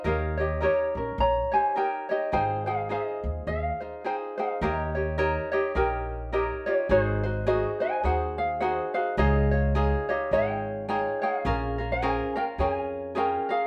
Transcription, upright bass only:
X:1
M:4/4
L:1/8
Q:"Swing" 1/4=105
K:Ab
V:1 name="Upright bass" clef=bass
E,,3 B,,, B,,, z3 | A,,,3 E,, E,, z3 | E,,4 B,,,4 | A,,,4 E,,4 |
D,,4 A,,,4 | B,,,4 F,,4 |]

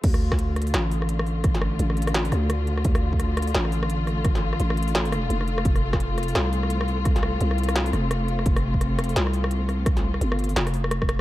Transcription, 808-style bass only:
X:1
M:4/4
L:1/8
Q:"Swing 16ths" 1/4=171
K:Dm
V:1 name="808-style bass" clef=bass
D,,4 A,,,4- | A,,,2 A,,,3 D,,3 | D,,4 A,,,4- | A,,,2 A,,,4 F,,,2 |
F,,,4 C,,4- | C,,2 C,,3 F,,,3 | F,,,4 C,,4- | C,,2 G,,,2 F,,,4 |]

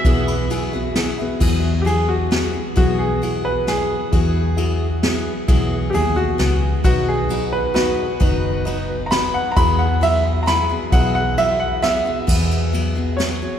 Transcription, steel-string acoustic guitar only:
X:1
M:3/4
L:1/8
Q:1/4=132
K:E
V:1 name="Steel-string acoustic guitar"
[E,F,B,FG]2 [F,B,FG] [B,FG] [F,B,FG] [B,FG] | [E,F,B,FG]2 [F,B,FG]2 [F,B,FG] [B,FG] | [E,F,B,FG]2 [F,B,FG]2 [F,B,FG]2 | [E,F,B,FG]2 [F,B,FG]2 [F,B,FG]2 |
[E,F,B,FG]2 [F,B,FG] [B,FG] [F,B,FG]2 | [B,,D,F,B,DB]2 [F,B,DB]2 [F,B,DB]2 | [B,,D,F,B,DB]2 [F,B,DB]2 [F,B,DB]2 | [E,F,B,FG]2 [F,B,FG]2 [F,B,FG] [B,FG] |
[E,F,B,FG]2 [F,B,FG]2 [F,B,FG] [B,FG] | [E,F,B,FG]2 [F,B,FG] [B,FG] [F,B,FG] [B,FG] |]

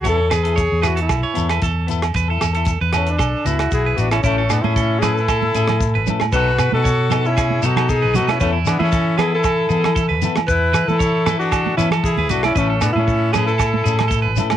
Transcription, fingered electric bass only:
X:1
M:4/4
L:1/16
Q:1/4=115
K:A
V:1 name="Fingered electric bass" clef=bass
E,,2 E,,3 E,,3 B,,, z E,,2 E,,4 | E,,2 E,,3 E,,3 B,,, z C,,2 B,,,2 A,,,2 | A,,,2 A,, A,,6- A,, A,,3 A,,, A,,2 | B,,,2 B,, B,,6- B,, B,,3 B,,, B,,2 |
E,,2 E, E,6- E, E,3 E,, E,2 | E,,2 E, E,6- E, E,3 E,, B,,,2 | A,,,2 A,, A,,6- A,, A,,3 A,,, A,,2 |]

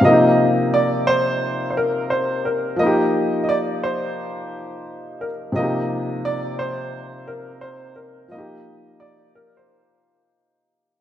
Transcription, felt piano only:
X:1
M:4/4
L:1/8
Q:"Swing 16ths" 1/4=87
K:Cm
V:1 name="Felt piano"
[C,F,B,EG]8 | [F,B,EG]8 | [C,F,B,EG]8 | [F,B,EG]8 |]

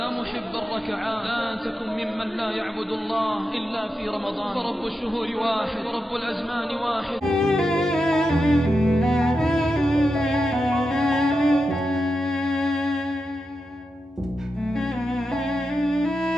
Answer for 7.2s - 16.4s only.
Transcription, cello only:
X:1
M:6/8
L:1/16
Q:3/8=53
K:Bm
V:1 name="Cello"
G2 =F2 E2 D2 A,2 B,2 | E2 D2 C2 B,2 C2 D2 | C8- C2 z2 | z2 A, C B,2 C2 D2 E2 |]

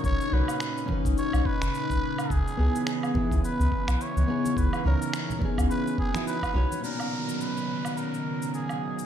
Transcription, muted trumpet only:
X:1
M:4/4
L:1/8
Q:"Swing 16ths" 1/4=106
K:B
V:1 name="Muted trumpet"
c B2 z c B3 | G2 G2 B2 c2 | B A2 z B G B2 | A2 B2 A2 G2 |]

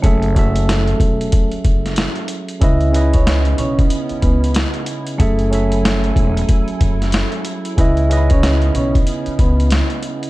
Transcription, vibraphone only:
X:1
M:4/4
L:1/16
Q:"Swing 16ths" 1/4=93
K:C#m
V:1 name="Vibraphone"
[A,A]8- [A,A] z6 z | [Ee]3 [Cc] z2 [Cc] z3 [B,B]2 z4 | [A,A]8- [A,A] z6 z | [Ee]3 [Cc] z2 [Cc] z3 [B,B]2 z4 |]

